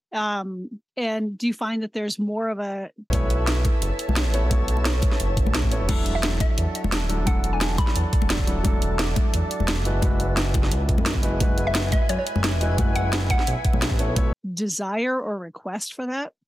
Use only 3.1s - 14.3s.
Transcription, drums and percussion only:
3.13 kick loud
3.13 closed hi-hat medium
3.13 high conga medium
3.30 closed hi-hat medium
3.47 snare loud
3.47 closed hi-hat medium
3.65 kick loud
3.65 closed hi-hat medium
3.65 muted conga medium
3.65 high conga medium
3.82 closed hi-hat medium
3.99 closed hi-hat medium
4.09 high conga medium
4.16 snare loud
4.16 closed hi-hat medium
4.34 closed hi-hat medium
4.51 kick loud
4.51 closed hi-hat medium
4.51 high conga medium
4.68 closed hi-hat medium
4.77 muted conga soft
4.85 snare loud
4.85 closed hi-hat medium
5.02 kick loud
5.02 closed hi-hat medium
5.02 muted conga medium
5.02 high conga medium
5.12 snare soft
5.20 closed hi-hat medium
5.37 kick loud
5.37 closed hi-hat medium
5.46 high conga medium
5.55 snare loud
5.55 closed hi-hat medium
5.63 kick medium
5.72 closed hi-hat medium
5.89 kick loud
5.89 closed hi-hat medium
5.89 crash medium
5.89 high conga loud
6.06 closed hi-hat medium
6.23 snare loud
6.23 closed hi-hat loud
6.40 kick loud
6.40 closed hi-hat medium
6.40 muted conga medium
6.40 high conga medium
6.58 closed hi-hat loud
6.75 closed hi-hat medium
6.84 high conga loud
6.92 snare loud
6.92 closed hi-hat loud
7.10 closed hi-hat medium
7.27 kick loud
7.27 closed hi-hat loud
7.27 high conga loud
7.44 closed hi-hat medium
7.61 snare loud
7.61 closed hi-hat medium
7.78 kick loud
7.78 closed hi-hat medium
7.78 muted conga medium
7.78 high conga medium
7.87 snare soft
7.96 closed hi-hat loud
8.13 kick loud
8.13 closed hi-hat medium
8.22 high conga loud
8.30 snare loud
8.30 closed hi-hat medium
8.39 kick medium
8.47 closed hi-hat medium
8.65 kick loud
8.65 closed hi-hat loud
8.65 high conga loud
8.82 closed hi-hat medium
8.99 snare loud
8.99 closed hi-hat loud
9.16 kick loud
9.16 closed hi-hat medium
9.16 muted conga medium
9.16 high conga medium
9.34 closed hi-hat medium
9.51 closed hi-hat medium
9.60 high conga medium
9.68 snare loud
9.68 closed hi-hat medium
9.85 closed hi-hat medium
10.02 kick loud
10.02 closed hi-hat medium
10.02 high conga medium
10.20 closed hi-hat medium
10.37 snare loud
10.37 closed hi-hat medium
10.54 kick loud
10.54 closed hi-hat medium
10.54 muted conga medium
10.54 high conga medium
10.63 snare soft
10.72 closed hi-hat medium
10.89 kick loud
10.89 closed hi-hat medium
10.98 high conga loud
11.06 snare loud
11.06 closed hi-hat medium
11.15 kick medium
11.23 closed hi-hat medium
11.40 kick loud
11.40 closed hi-hat medium
11.40 high conga loud
11.58 closed hi-hat medium
11.75 snare loud
11.75 closed hi-hat medium
11.92 kick loud
11.92 closed hi-hat medium
11.92 muted conga medium
11.92 high conga medium
12.09 closed hi-hat medium
12.27 closed hi-hat medium
12.36 high conga loud
12.44 snare loud
12.44 closed hi-hat medium
12.61 closed hi-hat medium
12.78 kick loud
12.78 closed hi-hat medium
12.78 high conga medium
12.96 closed hi-hat medium
13.13 snare loud
13.13 closed hi-hat medium
13.30 kick loud
13.30 closed hi-hat medium
13.30 muted conga medium
13.30 high conga medium
13.39 snare soft
13.47 closed hi-hat medium
13.65 kick loud
13.65 closed hi-hat medium
13.73 high conga medium
13.82 snare loud
13.82 closed hi-hat medium
13.91 kick medium
13.99 closed hi-hat medium
14.16 kick loud
14.16 closed hi-hat medium
14.16 high conga medium

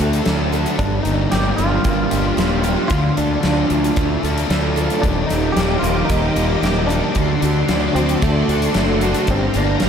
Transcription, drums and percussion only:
0.00 closed hi-hat medium
0.13 closed hi-hat medium
0.26 snare loud
0.26 closed hi-hat medium
0.53 closed hi-hat medium
0.66 closed hi-hat medium
0.79 kick medium
0.79 closed hi-hat medium
1.05 closed hi-hat medium
1.32 snare loud
1.32 closed hi-hat medium
1.58 closed hi-hat medium
1.84 kick loud
1.84 closed hi-hat medium
2.11 closed hi-hat medium
2.38 snare loud
2.38 closed hi-hat medium
2.64 closed hi-hat medium
2.90 kick loud
2.90 closed hi-hat medium
3.17 closed hi-hat medium
3.43 snare medium
3.43 closed hi-hat medium
3.70 closed hi-hat medium
3.84 closed hi-hat soft
3.96 kick loud
3.96 closed hi-hat medium
4.25 closed hi-hat medium
4.38 closed hi-hat medium
4.50 snare loud
4.50 closed hi-hat medium
4.77 closed hi-hat medium
4.90 closed hi-hat medium
5.03 kick loud
5.03 closed hi-hat medium
5.30 snare soft
5.30 closed hi-hat medium
5.57 snare loud
5.57 closed hi-hat medium
5.84 closed hi-hat medium
6.10 kick loud
6.10 closed hi-hat medium
6.36 closed hi-hat medium
6.63 snare loud
6.63 closed hi-hat medium
6.90 closed hi-hat medium
7.15 kick medium
7.15 closed hi-hat medium
7.42 closed hi-hat medium
7.69 snare loud
7.69 closed hi-hat medium
7.96 closed hi-hat medium
8.09 closed hi-hat medium
8.22 kick loud
8.22 closed hi-hat medium
8.49 closed hi-hat medium
8.62 closed hi-hat medium
8.74 snare loud
8.74 closed hi-hat medium
9.01 closed hi-hat medium
9.14 closed hi-hat medium
9.27 kick loud
9.27 closed hi-hat medium
9.54 closed hi-hat medium
9.80 snare loud
9.80 closed hi-hat medium

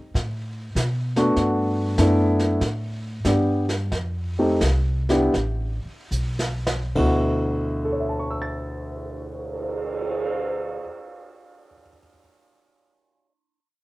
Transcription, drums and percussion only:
0.15 brush sweep soft
0.15 kick soft
0.15 snare soft
0.76 kick soft
0.76 snare medium
0.76 hi-hat pedal medium
1.16 snare soft
1.36 brush sweep soft
1.36 kick soft
1.36 snare soft
1.98 kick soft
1.98 snare medium
1.98 hi-hat pedal medium
2.39 snare soft
2.61 brush sweep soft
2.61 kick soft
2.61 snare soft
3.25 kick soft
3.25 snare medium
3.25 hi-hat pedal medium
3.69 snare soft
3.92 brush sweep soft
3.92 kick soft
3.92 snare soft
4.61 kick soft
4.61 snare medium
4.61 hi-hat pedal medium
5.09 snare soft
5.34 brush sweep soft
5.34 kick soft
5.34 snare soft
6.12 hi-hat pedal soft
6.39 snare medium
6.67 snare medium
6.95 kick soft
6.95 crash medium
7.53 cymbal swell soft

